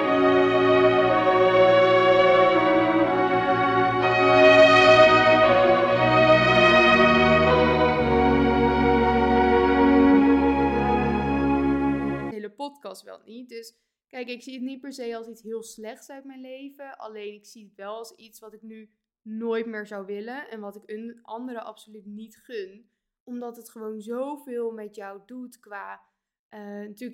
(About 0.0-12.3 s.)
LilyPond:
<<
  \new Staff \with { instrumentName = "Violin section" } { \time 4/4 \key fis \mixolydian \tempo 4 = 59 fis''4 fis''2 fis''4 | \key fis \major fis''2 fis''2 | fis''2 gis''2 | }
  \new Staff \with { instrumentName = "Violin section" } { \time 4/4 \key fis \mixolydian dis''4 cis''2~ cis''8 r8 | \key fis \major dis''4. cis''8 dis''4. b'8 | ais'2. r4 | }
  \new Staff \with { instrumentName = "Cello section" } { \time 4/4 \key fis \mixolydian fis'2 fis'8 e'8 fis'4 | \key fis \major fis'4 dis'8 eis'8 dis'8 eis'8 fis'8 dis'8 | cis'4 cis'4. b8 cis'4 | }
  \new Staff \with { instrumentName = "Viola section" } { \time 4/4 \key fis \mixolydian << { fis'4 dis'8 e'8 fis'4 fis'4 | \key fis \major fis'2 fis'2 | fis'2 eis'2 | } \\ { cis'8 cis'8 fis'4 e'8 dis'8 cis'4 | cis'4 b4 ais2 | ais2 gis2 | } >> }
  \new Staff \with { instrumentName = "Double bass section" } { \clef bass \time 4/4 \key fis \mixolydian ais,,1 | \key fis \major ais,,2 b,,4 dis,4 | cis,2 cis,2 | }
>>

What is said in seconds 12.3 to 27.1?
hele podcast wel niet. Dus kijk, ik zie het niet per se als iets heel slechts uit mijn leven. Alleen ik zie het wel als iets wat ik nu nooit meer zou willen. En wat ik een andere absoluut niet gun. Omdat het gewoon zoveel met jou doet qua uh, natuurlijk